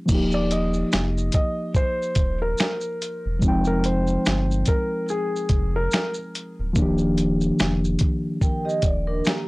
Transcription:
0.06 sub bass D#1, reed electric piano F3 A#3, kick, crash, shaker
0.12 reed electric piano D#4 G4
0.31 felt piano D5, shaker
0.51 felt piano D#5, closed hi-hat, shaker
0.74 shaker
0.92 sub bass F1, finger snap, snare, shaker
1.18 shaker
1.32 felt piano D#5, kick, closed hi-hat, shaker
1.75 felt piano C5, kick, shaker
2.02 shaker
2.15 sub bass D#1, kick, closed hi-hat, shaker
2.42 felt piano A#4
2.58 finger snap, snare, shaker
2.81 shaker
3.02 closed hi-hat, shaker
3.26 sub bass E1
3.39 sub bass F1, reed electric piano F3 G#3, kick, shaker
3.44 reed electric piano C4 D#4
3.48 reed electric piano G5
3.65 felt piano A#4, shaker
3.84 felt piano C5, closed hi-hat, shaker
4.07 shaker
4.26 sub bass G1, finger snap, snare, shaker
4.51 shaker
4.66 felt piano A#4, kick, closed hi-hat, shaker
5.09 felt piano G#4, shaker
5.36 shaker
5.49 sub bass F1, kick, closed hi-hat, shaker
5.76 felt piano A#4
5.91 finger snap, snare, shaker
6.14 shaker
6.35 closed hi-hat, shaker
6.60 sub bass D1
6.73 sub bass D#1, reed electric piano F3 A#3, kick, shaker
6.78 reed electric piano D#3 D4
6.82 reed electric piano G4
6.98 shaker
7.18 closed hi-hat, shaker
7.41 shaker
7.59 sub bass F1, finger snap, snare, shaker
7.85 shaker
7.99 kick, closed hi-hat, shaker
8.41 vibraphone A#4 G5, kick, shaker
8.65 vibraphone G4 D#5
8.69 shaker
8.82 sub bass D#1, vibraphone D5, kick, closed hi-hat, shaker
9.07 vibraphone D4 A#4
9.25 vibraphone A#3 G4, finger snap, snare, shaker

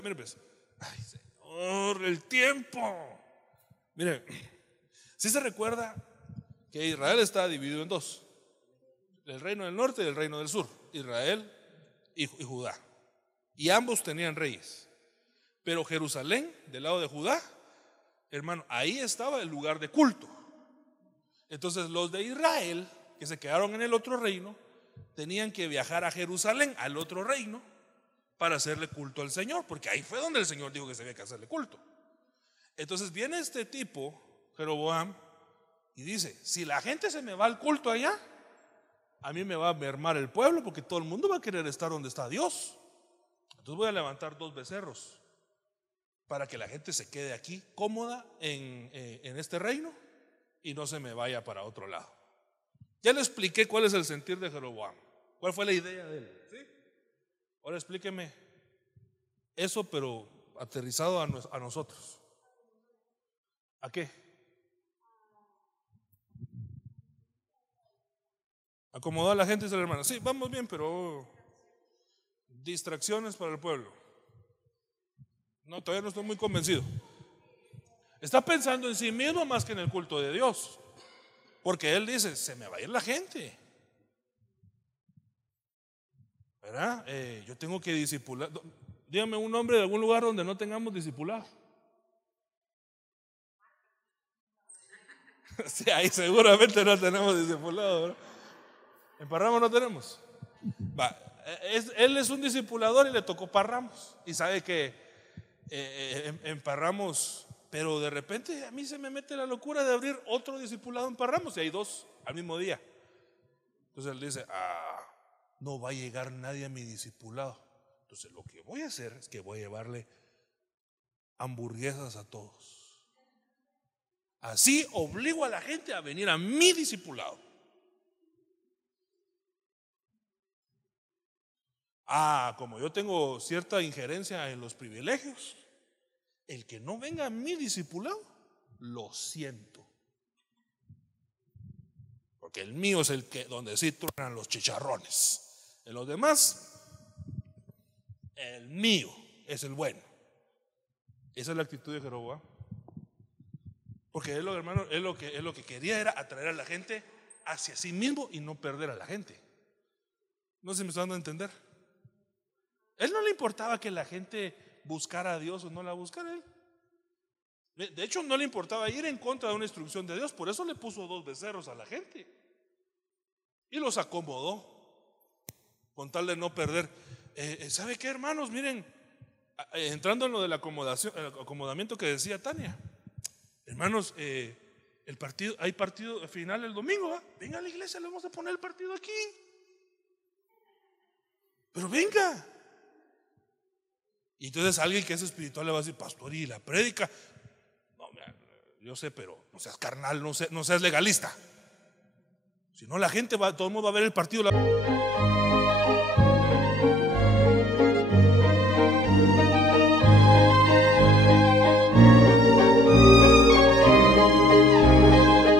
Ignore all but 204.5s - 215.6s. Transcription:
Already playing: harp G#2 G#3, violin section D#5
204.53 french horn section G#3 C4, violin section C4 G#4, viola section A#4, harp C5
204.70 harp G#4
204.87 french horn section G#3 C4, violin section C4 G#4 G#5, harp C5, viola section C5
205.03 harp G#4
205.18 double bass section G#1, cello section G#2, harp G#2, viola section D#5, violin section C6
205.35 harp G#3
205.52 french horn section G#3 C4, violin section C4 G#4, harp C5
205.69 harp G#4, violin section G#5
205.84 french horn section G#3 C4, violin section C4 G#4 A#5, harp C5
206.03 harp G#4
206.15 double bass section G#1, timpani G#2, harp G#2, cello section G#2, viola section C#5, violin section G#5
206.33 harp A#3
206.49 french horn section A#3 C#4, violin section C#4 A#4, viola section C5, harp C#5
206.64 harp A#4, violin section A#5
206.81 french horn section A#3 C#4, violin section C#4 A#4 G5, viola section A#4, harp C#5
207.00 harp F4
207.13 double bass section G#1, harp G#2, cello section G#2, viola section C#5, violin section F5
207.30 harp A#3
207.45 french horn section A#3 C#4, violin section C#4 A#4, viola section A#4, harp C#5
207.61 harp A#4, violin section D#5
207.78 french horn section A#3 C#4, violin section C#4 A#4 F5, viola section G#4, harp C#5
207.94 harp F4, violin section F5
208.10 double bass section G1, cello section G2, harp G2, viola section A#4, violin section D#5
208.27 harp A#3
208.42 french horn section A#3 D#4, violin section D#4 A#4, harp A#4, viola section C5
208.60 harp D#4
208.75 french horn section A#3 D#4, violin section D#4 A#4 G5, harp A#4
208.93 harp D#4
209.05 double bass section G1, cello section G2, harp G2, viola section A#4, violin section A#5
209.23 harp A#3
209.38 french horn section A#3 D#4, violin section D#4 A#4, harp A#4, viola section D#5
209.54 harp D#4, violin section G5
209.71 french horn section A#3 D#4, violin section D#4 A#4 A#5, harp A#4
209.89 harp D#4
210.02 double bass section G#1, timpani G#2, cello section G#2, harp G#2, viola section C5, violin section G#5
210.19 harp C4
210.35 french horn section C4 D#4, violin section D#4 C5, harp G#4
210.51 harp C5, violin section C6
210.67 french horn section C4 D#4, violin section D#4 C5 A#5, harp G#4
210.83 harp D#4
210.97 double bass section G#1, cello section G#2, harp G#2, violin section G#5
211.15 harp C4
211.28 french horn section C4 D#4, violin section D#4 C5, harp G#4, viola section C5
211.47 harp C5, violin section G5
211.62 french horn section C4 D#4, violin section D#4 C5 G#5, harp G#4
211.80 harp D#4
211.94 double bass section A#1, cello section A#2, harp A#2, french horn section G3 C#4, viola section C#5, violin section A#5
212.10 harp A#3
212.25 harp G4, violin section G4 C#5, viola section A#4
212.43 harp A#4
212.59 violin section G4 C#5, harp G4
212.75 harp C#4
212.90 double bass section A#1, cello section A#2, harp A#2, viola section G4, violin section D#6
213.05 harp A#3
213.22 harp G4, violin section G4 C#5, viola section A#4
213.39 harp A#4
213.54 harp G4, violin section G4 C#5 C#6, viola section C#5
213.69 harp C#4, violin section A#5
213.84 double bass section C2, cello section C3, harp C3, french horn section G#3 D#4, viola section D#5, violin section C6
214.01 harp G#3
214.16 viola section G#4, violin section G#4 D#5, harp G#4
214.34 harp D#4
214.50 violin section G#4 D#5, harp G#4
214.66 harp D#4
214.80 double bass section C2, cello section C3, harp C3, violin section G#5
214.97 harp G#3
215.12 violin section G#4 D#5, harp G#4, viola section C5
215.30 harp D#4
215.45 violin section G#4 D#5, viola section G#4, harp G#4

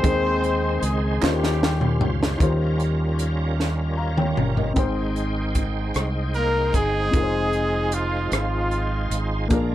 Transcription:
Already playing: horn section C4 D#4 G#4 C5
0.03 fingered electric bass D#2, upright piano D#3 G#3 C4 D#4 G#4 C5, tonewheel organ G#3 C4 D#4 C5, kick, closed hi-hat
0.44 closed hi-hat
0.82 fingered electric bass C#2, horn section G#3 G#4, closed hi-hat
1.21 fingered electric bass D#2, upright piano D#3 C#4 D#4 F4 G4 C5, horn section G3 A#3 C#4 G4, tonewheel organ G3 C#4 F4 C5, snare, clap
1.44 snare
1.63 snare
1.81 mid tom
2.01 fingered electric bass C#2, floor tom
2.23 snare
2.37 fingered electric bass D#2, upright piano D#3 C#4 D#4 F4, tonewheel organ G3 C#4 F4 A#4, kick, closed hi-hat
2.41 upright piano G4 C5
2.80 closed hi-hat
3.19 closed hi-hat
3.60 snare
3.97 upright piano F5 A#5
4.17 upright piano C#5 G5, mid tom
4.37 fingered electric bass G1, mid tom
4.57 upright piano A#4 D#5, floor tom
4.74 fingered electric bass G#1, upright piano G#2 C4 D#4 G5, tonewheel organ D#4 C5, kick, closed hi-hat
4.78 tonewheel organ G#3 G5, upright piano G#4 C5
5.16 closed hi-hat
5.55 kick, closed hi-hat
5.94 fingered electric bass C2, cross-stick, closed hi-hat
6.34 horn section A#3 A#4, trumpet A#4, closed hi-hat
6.74 fingered electric bass G1, horn section G#3 C4 D#4 G#4, trumpet G#4, kick, closed hi-hat
7.11 fingered electric bass F1, upright piano C4 D#4 F4, tonewheel organ D#4, kick, closed hi-hat
7.15 tonewheel organ G#3 F4 C5, upright piano G#4 A#4
7.23 upright piano C5
7.53 closed hi-hat
7.92 horn section F3 F4, trumpet F4, closed hi-hat
8.32 fingered electric bass G#1, horn section F3 G#3 C4 F4, trumpet F4, cross-stick, closed hi-hat
8.71 closed hi-hat
9.10 fingered electric bass G#1, closed hi-hat
9.48 fingered electric bass A#1, upright piano A#2 A#3 D4 F4, tonewheel organ G#3 F4 A#4, kick, closed hi-hat
9.52 tonewheel organ D4, upright piano G#4 A#4

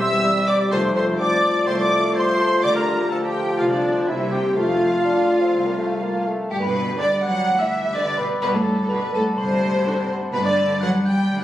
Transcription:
Already playing: double bass section E1, cello section E2, harp E3 G3 C4 G4 G5 C6, french horn section C4 G4
0.00 harp C5, viola section E5, oboe E5, clarinet E5, violin section E6, flute E6
0.13 harp G4
0.24 bassoon G3, harp G5
0.37 harp C6
0.46 viola section D5, oboe D5, clarinet D5, harp G5, violin section D6, flute D6
0.61 harp G4
0.71 double bass section F1, cello section F2, harp F3, bassoon A3, french horn section A3 F4, oboe C5, viola section C5, clarinet C5, violin section C6, flute C6
0.85 harp F4
0.95 harp A4, viola section C5, oboe C5, clarinet C5, violin section C6, flute C6
1.09 harp F5
1.19 bassoon C4, clarinet D5, viola section D5, oboe D5, harp A5, violin section D6, flute D6
1.32 harp F5
1.44 harp A5
1.56 harp F5
1.67 cello section C2, double bass section C2, bassoon A3, harp A3, viola section C5, clarinet C5, oboe C5, violin section C6, flute C6
1.79 harp F4, clarinet D5, oboe D5, viola section D5, violin section D6, flute D6
1.92 harp A4
2.04 harp F5
2.15 viola section C5, oboe C5, clarinet C5, harp A5, violin section C6, flute C6
2.28 harp F5
2.40 harp A5
2.52 harp F5
2.62 double bass section D2, cello section D3, harp D3, bassoon G3, viola section D5, oboe D5, clarinet D5, violin section D6, flute D6
2.75 harp A3, oboe A#4, clarinet A#4, viola section A#4, violin section A#5, flute A#5
2.88 harp A4
3.00 harp F4
3.11 bassoon F3, oboe A4, viola section A4, clarinet A4, harp F5, violin section A5, flute A5
3.23 oboe G4, viola section G4, clarinet G4, violin section G5, flute G5, harp A5
3.35 harp F5
3.47 harp A4
3.58 double bass section C2, harp C3, cello section C3, oboe F4, viola section F4, clarinet F4, violin section F5, flute F5
3.70 harp C4, oboe D4, viola section D4, clarinet D4, violin section D5, flute D5
3.83 harp A4
3.95 harp C5
4.07 double bass section C2, harp C3, cello section C3, french horn section A#3 G4, bassoon C4, oboe E4, viola section E4, clarinet E4, violin section E5, flute E5
4.20 harp C4
4.31 oboe G4, viola section G4, clarinet G4, harp A#4, flute G5, violin section G5
4.44 harp C5
4.55 double bass section F1, cello section F2, harp F3, french horn section A3 F4, bassoon A3, oboe F4, viola section F4, clarinet F4, flute F5, violin section F5
4.68 harp F4
4.81 harp C5
4.93 harp F5
5.05 bassoon D4, harp A5
5.17 harp C6
5.29 harp A5
5.41 bassoon C4, harp F5
5.53 double bass section C2, cello section C2
5.66 bassoon A#3, harp F4
5.78 bassoon A3, harp C5
5.90 harp F5
6.02 bassoon A#3, harp A5
6.15 harp C6
6.27 bassoon A3, harp A5
6.38 harp F5
6.50 double bass section G1, harp G2, cello section G2, violin section G4, glockenspiel G5
6.62 cello section B2, harp B3, violin section B4, glockenspiel B5
6.75 harp D4
6.86 harp G4
6.98 cello section D3, viola section D4 G4, harp B4, violin section B4 D5, glockenspiel D6
7.10 harp D5
7.23 cello section F#3, violin section F#5, harp G5, glockenspiel F#6
7.35 harp D5
7.47 double bass section D2, harp D3
7.58 cello section E3, harp B3, violin section E5, glockenspiel E6
7.71 harp D4
7.84 harp G4
7.93 cello section D3, viola section D4 G4, harp B4, violin section B4 D5, glockenspiel D6
8.08 harp D5
8.17 cello section B2, violin section B4, harp G5, glockenspiel B5
8.32 harp D5
8.42 double bass section G1, harp G2, cello section B2, violin section B4, glockenspiel B5
8.54 cello section A2, harp A3, violin section A4, glockenspiel A5
8.68 harp D4
8.79 harp F#4
8.89 cello section B2, viola section D4 F#4, violin section A4 B4, harp A4, glockenspiel B5
9.04 harp D5
9.14 cello section A2, violin section A4, harp F#5, glockenspiel A5
9.27 harp D5
9.37 double bass section G1, harp G2, cello section C3, violin section C5, glockenspiel C6
9.52 harp A3
9.63 harp D4
9.76 harp F#4
9.86 viola section D4 F#4, violin section A4, harp A4
9.99 harp D5
10.12 harp F#5
10.24 harp D5
10.32 double bass section G1, harp G2, cello section B2, violin section B4, glockenspiel B5
10.45 cello section D3, harp G3, violin section D5, glockenspiel D6
10.59 harp B3
10.71 harp G4
10.81 cello section F#3, viola section B3 G4, harp B3, violin section B4 F#5, glockenspiel F#6
10.95 harp B4
11.05 cello section G3, violin section G5, harp G5, glockenspiel G6
11.19 harp B4
11.30 double bass section D2, harp D3

